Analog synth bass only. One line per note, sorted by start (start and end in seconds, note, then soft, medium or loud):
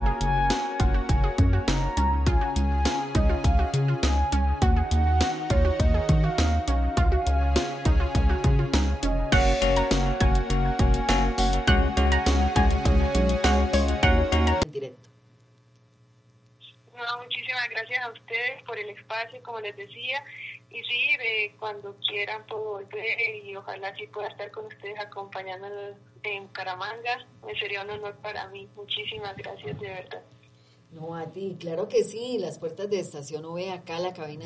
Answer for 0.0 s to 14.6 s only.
0.00 0.12 F#1 loud
0.21 0.52 F#1 medium
0.80 1.00 F#1 medium
1.09 1.30 F#1 loud
1.38 1.59 F#2 loud
1.68 1.88 F#1 loud
1.97 2.38 C#2 loud
2.56 2.87 C#2 loud
3.15 3.36 C#2 loud
3.44 3.65 C#2 loud
3.74 3.94 C#3 loud
4.03 4.24 C#2 loud
4.33 4.53 C#2 medium
4.62 4.82 D#2 loud
4.91 5.22 D#2 loud
5.50 5.71 D#2 loud
5.80 6.00 D#2 loud
6.09 6.29 D#3 loud
6.38 6.59 D#2 loud
6.68 6.88 B1 medium
6.97 7.18 C#2 loud
7.27 7.57 C#2 loud
7.86 8.06 C#2 loud
8.15 8.35 C#2 loud
8.44 8.65 C#3 loud
8.74 8.94 C#2 loud
9.03 9.24 F1 medium
9.32 9.53 F#1 loud
9.62 9.82 F#1 loud
9.91 10.12 F#1 loud
10.21 10.41 F#1 loud
10.50 10.71 F#1 loud
10.79 11.00 F1 medium
11.09 11.29 F#1 loud
11.38 11.59 F#1 loud
11.68 11.88 C#2 loud
11.97 12.18 C#2 loud
12.26 12.47 C#2 loud
12.56 12.77 C#2 loud
12.85 13.06 C#2 loud
13.15 13.35 B1 loud
13.44 13.65 C#2 loud
13.74 13.94 C#2 loud
14.03 14.24 D#2 loud
14.32 14.53 D#2 loud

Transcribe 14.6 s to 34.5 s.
en directo. No, muchísimas gracias a ustedes por el espacio, como les decía, y sí, de cuando quieran puedo volver y ojalá sí pueda estar con ustedes acompañándonos en Caramanga. Me sería un honor para mí. Muchísimas gracias de verdad. No, a ti, claro que sí. Las puertas de Estación OVE, acá la cabina